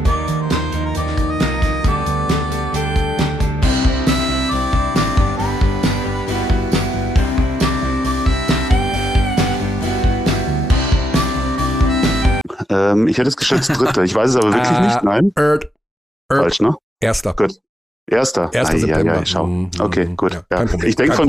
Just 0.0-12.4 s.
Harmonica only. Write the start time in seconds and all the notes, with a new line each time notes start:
0.07 D5
0.42 C5
0.52 C5
0.86 A#4
0.98 D5
1.32 D#5
1.88 D5
2.75 G5
4.07 E5
4.51 D5
4.96 D5
5.38 B4
7.62 D5
8.06 D5
8.26 E5
8.70 G5
9.27 F#5
11.15 D5
11.58 D5
11.90 E5
12.23 G5